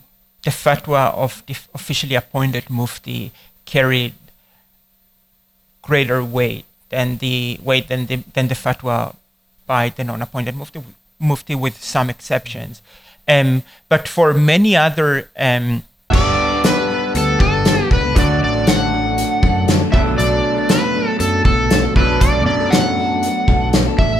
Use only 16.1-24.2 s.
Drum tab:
CC |x-------|--------|--------|--------|
HH |--x-x-x-|x-x-x-x-|x-x-x-x-|x-x-x-x-|
SD |--o---o-|--o---o-|--o---o-|--o---o-|
BD |o----o-o|o----o-o|-----o-o|o----o-o|